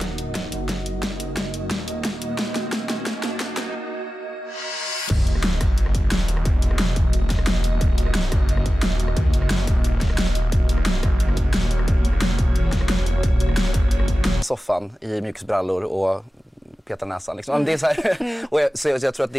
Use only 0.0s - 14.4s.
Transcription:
Already playing: detuned saw bass D#1, synth drone A#3 F#4 D#5, ambient pad D#4 A#4 F#5, riser
0.01 kick, snare, closed hi-hat
0.18 closed hi-hat
0.35 kick, snare, closed hi-hat
0.52 detuned saw bass F#1, closed hi-hat
0.69 kick, snare, closed hi-hat
0.86 closed hi-hat
1.03 kick, snare, closed hi-hat
1.20 closed hi-hat
1.37 detuned saw bass F#1, kick, snare, closed hi-hat
1.54 closed hi-hat
1.71 detuned saw bass D#1, kick, snare, closed hi-hat
1.88 closed hi-hat
2.05 kick, snare, closed hi-hat
2.22 closed hi-hat
2.39 detuned saw bass D#1, kick, snare, closed hi-hat
2.56 snare, closed hi-hat
2.73 kick, snare, closed hi-hat
2.90 snare, closed hi-hat
2.98 detuned saw bass D1
3.06 kick, snare, closed hi-hat
3.23 detuned saw bass F#1, snare, closed hi-hat
3.40 kick, snare, closed hi-hat
3.57 snare, closed hi-hat
4.42 reverse cymbal
5.10 detuned saw bass D#1, synth drone A#3 F#4 D#5, kick, closed hi-hat, crash, sub drop
5.27 closed hi-hat
5.35 cross-stick
5.44 snare, closed hi-hat
5.61 detuned saw bass F#1, kick, cross-stick, closed hi-hat
5.78 closed hi-hat
5.86 cross-stick
5.95 kick, closed hi-hat
6.12 detuned saw bass D#1, snare, closed hi-hat
6.28 closed hi-hat
6.37 cross-stick
6.45 detuned saw bass E1, kick, closed hi-hat
6.62 closed hi-hat
6.71 cross-stick
6.79 snare, closed hi-hat
6.96 kick, closed hi-hat
7.13 closed hi-hat
7.30 kick, snare, closed hi-hat
7.39 cross-stick
7.47 snare, closed hi-hat
7.64 closed hi-hat
7.81 detuned saw bass D#1, kick, closed hi-hat
7.98 closed hi-hat
8.06 cross-stick
8.15 snare, closed hi-hat
8.32 detuned saw bass F#1, kick, cross-stick, closed hi-hat
8.49 closed hi-hat
8.57 cross-stick
8.66 kick, closed hi-hat
8.83 detuned saw bass D#1, snare, closed hi-hat
9.00 closed hi-hat
9.08 cross-stick
9.17 detuned saw bass D#2, kick, closed hi-hat
9.33 detuned saw bass F#1, closed hi-hat
9.42 cross-stick
9.50 snare, closed hi-hat
9.67 detuned saw bass D#1, kick, closed hi-hat
9.84 closed hi-hat
10.01 kick, snare, closed hi-hat
10.10 cross-stick
10.18 detuned saw bass D#1, snare, closed hi-hat
10.35 closed hi-hat
10.52 detuned saw bass D#1, synth drone C#5, kick, closed hi-hat
10.69 closed hi-hat
10.78 cross-stick
10.86 snare, closed hi-hat
11.03 detuned saw bass F#1, kick, cross-stick, closed hi-hat
11.20 closed hi-hat
11.29 cross-stick
11.37 kick, closed hi-hat
11.54 detuned saw bass D#1, snare, closed hi-hat
11.71 closed hi-hat
11.79 cross-stick
11.88 detuned saw bass E1, kick, closed hi-hat
12.05 closed hi-hat
12.13 cross-stick
12.22 snare, closed hi-hat
12.39 kick, closed hi-hat
12.56 closed hi-hat
12.73 kick, snare, closed hi-hat
12.81 cross-stick
12.89 snare, closed hi-hat
13.06 closed hi-hat
13.23 detuned saw bass D#1, kick, closed hi-hat
13.40 closed hi-hat
13.49 cross-stick
13.57 snare, closed hi-hat
13.74 detuned saw bass F#1, kick, closed hi-hat
13.91 closed hi-hat
14.00 cross-stick
14.08 kick, closed hi-hat
14.25 detuned saw bass D#1, snare, closed hi-hat

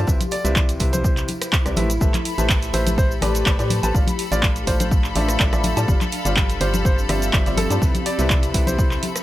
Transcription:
Already playing: ambient pad G4
0.07 fm bass C2, upright piano C3 E4 G4 B4 C5 E5, ambient pad E4, kick, tambourine, shaker
0.20 closed hi-hat, tambourine, high conga, shaker
0.31 grand piano D5, open hi-hat, tambourine
0.44 fm bass C2, upright piano C3 E4 G4 B4 C5 E5, ambient pad B5, closed hi-hat, tambourine, shaker
0.55 kick, clap, tambourine, high conga, shaker
0.69 closed hi-hat, tambourine, shaker
0.80 fm bass C2, upright piano C3 E4 G4 B4 C5 E5, kick, open hi-hat, tambourine
0.92 grand piano C5, closed hi-hat, tambourine, high conga, shaker
1.04 kick, tambourine, shaker
1.17 clap, closed hi-hat, tambourine, shaker
1.28 open hi-hat, tambourine, high conga
1.42 cross-stick, closed hi-hat, tambourine, shaker
1.53 kick, clap, tambourine, shaker
1.65 fm bass C2, upright piano C3 E4 G4 B4 C5 D5, cross-stick, closed hi-hat, tambourine, shaker
1.76 fm bass A1, upright piano A3 E4 G4 B4 C5 E5, open hi-hat, tambourine, high conga
1.90 closed hi-hat, tambourine, shaker
2.01 fm bass A1, upright piano A3 G4 A4 B4 C5 E5, ambient pad G4, string section A4 B5, kick, tambourine, shaker
2.14 clap, closed hi-hat, high conga, shaker
2.25 open hi-hat, tambourine
2.38 fm bass A1, upright piano A3 G4 A4 B4 C5 E5, closed hi-hat, tambourine, shaker
2.49 kick, clap, tambourine, high conga, shaker
2.62 closed hi-hat, tambourine, shaker
2.73 fm bass A1, upright piano A3 G4 A4 B4 C5 E5, grand piano C5, open hi-hat, tambourine
2.87 closed hi-hat, tambourine, high conga, shaker
2.98 grand piano C5, kick, tambourine, shaker
3.11 tambourine, shaker
3.21 fm bass A1, upright piano A3 G4 A4 B4 C5 D5, cross-stick, open hi-hat, tambourine, high conga
3.34 closed hi-hat, tambourine, shaker
3.46 fm bass A1, upright piano A3 G4 A4 B4 C5 D5, kick, clap, tambourine, shaker
3.59 fm bass A2, upright piano A3 G4 A4 B4 C5 D5, closed hi-hat, tambourine, shaker
3.70 open hi-hat, tambourine, high conga
3.83 fm bass A1, upright piano G4 A4 B4 C5 A5, closed hi-hat, tambourine, shaker
3.95 fm bass A1, upright piano A3 F4 A4 C5 D5 F5, ambient pad D4, kick, tambourine, shaker
4.07 closed hi-hat, tambourine, high conga, shaker
4.19 open hi-hat, tambourine
4.31 fm bass A1, upright piano A3 F4 A4 C5 D5 F5, grand piano D5, closed hi-hat, tambourine, shaker
4.40 ambient pad F5, kick, clap, tambourine, high conga, shaker
4.56 closed hi-hat, tambourine, shaker
4.67 fm bass A1, upright piano A3 F4 A4 C5 D5 F5, grand piano C5, kick, open hi-hat, tambourine
4.80 grand piano C5, closed hi-hat, tambourine, high conga, shaker
4.91 kick, tambourine, shaker
5.04 clap, tambourine, shaker
5.15 fm bass A1, upright piano A3 F4 A4 C5 D5 E5, open hi-hat, tambourine, high conga
5.29 cross-stick, closed hi-hat, tambourine, shaker
5.40 fm bass A1, upright piano A3 F4 A4 C5 D5 E5, kick, clap, tambourine, shaker
5.52 fm bass A1, upright piano A3 F4 A4 C5 D5 E5, cross-stick, closed hi-hat, tambourine, shaker
5.64 open hi-hat, tambourine, high conga
5.76 fm bass A2, upright piano G3 F4 A4 C5 D5 A5, closed hi-hat, tambourine, shaker
5.88 fm bass G1, upright piano G3 F4 G4 C5 D5 F5, ambient pad C4, kick, tambourine, shaker
6.01 clap, closed hi-hat, high conga, shaker
6.12 open hi-hat, tambourine
6.25 fm bass G1, upright piano G3 F4 G4 C5 D5 F5, ambient pad G4, closed hi-hat, tambourine, shaker
6.36 kick, clap, tambourine, high conga, shaker
6.50 closed hi-hat, tambourine, shaker
6.61 fm bass G1, upright piano G3 F4 G4 C5 D5 F5, grand piano C5, open hi-hat, tambourine
6.74 closed hi-hat, tambourine, high conga, shaker
6.85 grand piano C5, kick, tambourine, shaker
6.99 tambourine, shaker
7.09 fm bass G1, upright piano G3 F4 G4 C5 D5 E5, cross-stick, open hi-hat, tambourine, high conga
7.22 closed hi-hat, tambourine, shaker
7.33 fm bass G1, upright piano G3 F4 G4 C5 D5 E5, kick, clap, tambourine, shaker
7.46 fm bass G1, upright piano G3 F4 G4 C5 D5 E5, closed hi-hat, tambourine, shaker
7.57 grand piano A4, open hi-hat, tambourine, high conga
7.70 fm bass G2, upright piano F4 G4 C5 D5 A5, closed hi-hat, tambourine, shaker
7.82 fm bass C2, upright piano C3 E4 G4 B4 C5 E5, kick, tambourine, shaker
7.93 ambient pad E5, closed hi-hat, tambourine, high conga, shaker
8.06 grand piano D5, open hi-hat, tambourine
8.18 fm bass C2, upright piano C3 E4 G4 B4 C5 E5, ambient pad B5, closed hi-hat, tambourine, shaker
8.30 kick, clap, tambourine, high conga, shaker
8.43 closed hi-hat, tambourine, shaker
8.54 fm bass C2, upright piano C3 E4 G4 B4 C5 E5, kick, open hi-hat, tambourine
8.67 grand piano C5, closed hi-hat, tambourine, high conga, shaker
8.79 kick, tambourine, shaker
8.91 clap, tambourine, shaker
9.03 open hi-hat, tambourine, high conga
9.16 cross-stick, closed hi-hat, tambourine, shaker

